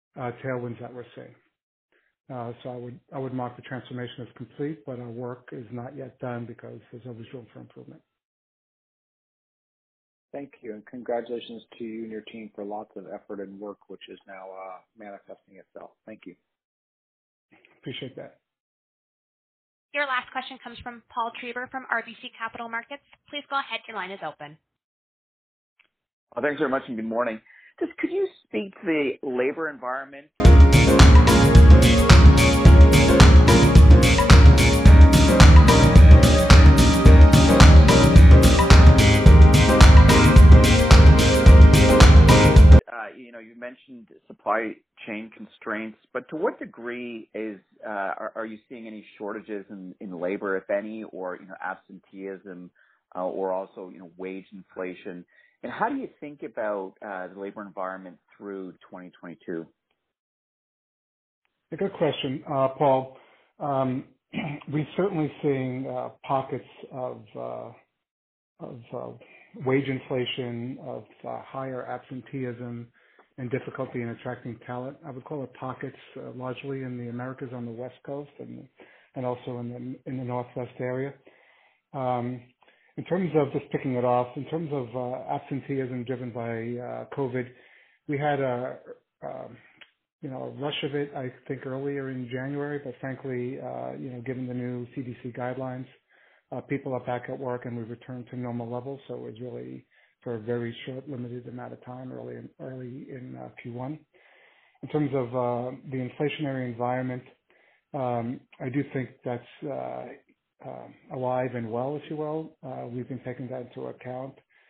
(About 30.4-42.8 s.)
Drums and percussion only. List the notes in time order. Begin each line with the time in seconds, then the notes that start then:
30.45 kick, closed hi-hat, shaker
30.60 closed hi-hat
30.73 open hi-hat, high conga, shaker
30.88 closed hi-hat, shaker
31.00 kick, clap, closed hi-hat, shaker
31.15 closed hi-hat, high woodblock
31.27 open hi-hat, high woodblock, shaker
31.43 closed hi-hat, high conga, shaker
31.55 kick, closed hi-hat, shaker
31.70 closed hi-hat, low conga
31.82 open hi-hat, shaker
31.98 closed hi-hat, shaker
32.10 kick, clap, closed hi-hat, shaker
32.26 closed hi-hat, high conga
32.38 open hi-hat, shaker
32.53 closed hi-hat, shaker
32.65 kick, closed hi-hat, shaker
32.81 closed hi-hat
32.93 open hi-hat, high conga, shaker
33.08 closed hi-hat, shaker
33.20 kick, clap, closed hi-hat, shaker
33.36 closed hi-hat
33.47 open hi-hat, low conga, high woodblock, shaker
33.63 closed hi-hat, high conga, shaker
33.75 kick, closed hi-hat, shaker
33.90 closed hi-hat, low conga
34.03 open hi-hat, shaker
34.18 closed hi-hat, high woodblock, shaker
34.30 kick, clap, closed hi-hat, shaker
34.46 closed hi-hat, high conga, low conga
34.58 open hi-hat, shaker
34.73 closed hi-hat, shaker
34.86 kick, closed hi-hat, shaker
35.01 closed hi-hat
35.13 open hi-hat, high conga, shaker
35.28 closed hi-hat, shaker
35.40 kick, clap, closed hi-hat, shaker
35.56 closed hi-hat, high woodblock
35.68 open hi-hat, high woodblock, shaker
35.83 closed hi-hat, high conga, shaker
35.96 kick, closed hi-hat, shaker
36.11 closed hi-hat, low conga
36.23 open hi-hat, shaker
36.38 closed hi-hat, shaker
36.51 kick, clap, closed hi-hat, shaker
36.66 closed hi-hat, high conga
36.78 open hi-hat, shaker
36.94 closed hi-hat, shaker
37.05 kick, closed hi-hat, shaker
37.21 closed hi-hat
37.33 open hi-hat, high conga, shaker
37.49 closed hi-hat, shaker
37.61 kick, clap, closed hi-hat, shaker
37.76 closed hi-hat
37.88 open hi-hat, low conga, high woodblock, shaker
38.03 closed hi-hat, high conga, shaker
38.16 kick, closed hi-hat, shaker
38.31 closed hi-hat, low conga
38.43 open hi-hat, shaker
38.59 closed hi-hat, high woodblock, shaker
38.71 kick, clap, closed hi-hat, shaker
38.86 closed hi-hat, high conga, low conga
38.98 open hi-hat, shaker
39.14 closed hi-hat, shaker
39.26 kick, closed hi-hat, shaker
39.42 closed hi-hat
39.54 open hi-hat, high conga, shaker
39.69 closed hi-hat, shaker
39.81 kick, clap, closed hi-hat, shaker
39.97 closed hi-hat, high woodblock
40.09 open hi-hat, high woodblock, shaker
40.24 closed hi-hat, high conga, shaker
40.36 kick, closed hi-hat, shaker
40.52 closed hi-hat, low conga
40.64 open hi-hat, shaker
40.79 closed hi-hat, shaker
40.91 kick, clap, closed hi-hat, shaker
41.06 closed hi-hat, high conga
41.19 open hi-hat, shaker
41.34 closed hi-hat, shaker
41.46 kick, closed hi-hat, shaker
41.61 closed hi-hat
41.73 open hi-hat, high conga, shaker
41.89 closed hi-hat, shaker
42.01 kick, clap, closed hi-hat, shaker
42.16 closed hi-hat
42.29 open hi-hat, low conga, high woodblock, shaker
42.44 closed hi-hat, high conga, shaker
42.56 kick, closed hi-hat, shaker
42.72 closed hi-hat, low conga